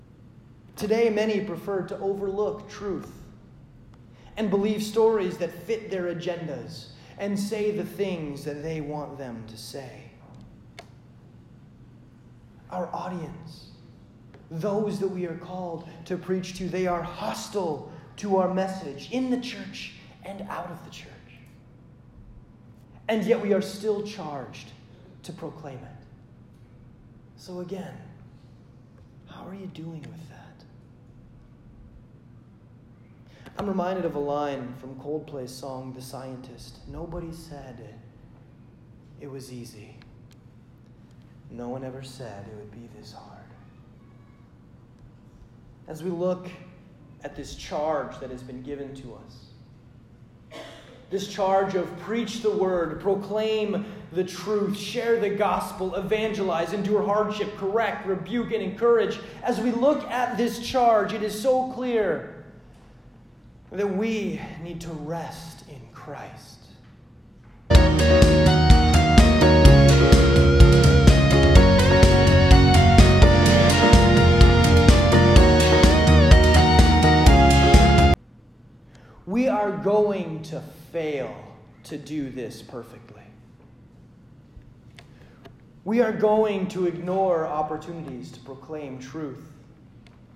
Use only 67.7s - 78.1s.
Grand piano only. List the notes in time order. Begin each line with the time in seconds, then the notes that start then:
67.75 D#3 D#4 F#4 A#4
68.10 D#4 F#4 C#5
69.41 D#4 F#4 A#4
69.64 C#3 C#4 F4 G#4
70.00 C#4 F4 G#4
71.32 C#4 F4 G#4
71.55 C#4 F#4 A#4
71.90 C#4 F#4 A#4
73.22 G#3 A#3 D4 F4 A#4
73.81 G#3 A#3 D4 F4 A#4
75.12 G#3 A#3 D4 F4 A#4
75.36 D#3 D#4 F#4 A#4
75.71 D#4 F#4 A#4
77.03 D#4 F#4 A#4
77.27 C#3 C#4 F4 G#4
77.63 C#4 F4 G#4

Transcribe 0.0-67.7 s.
Today, many prefer to overlook truth and believe stories that fit their agendas and say the things that they want them to say. Our audience, those that we are called to preach to, they are hostile to our message in the church and out of the church and yet we are still charged to proclaim it. So, again, how are you doing with that? I'm reminded of a line from Coldplay's song, The Scientist. Nobody said it was easy. No one ever said it would be this hard. As we look at this charge that has been given to us, this charge of preach the word, proclaim the truth, share the gospel, evangelize, endure hardship, correct, rebuke, and encourage. As we look at this charge, it is so clear that we need to rest in Christ.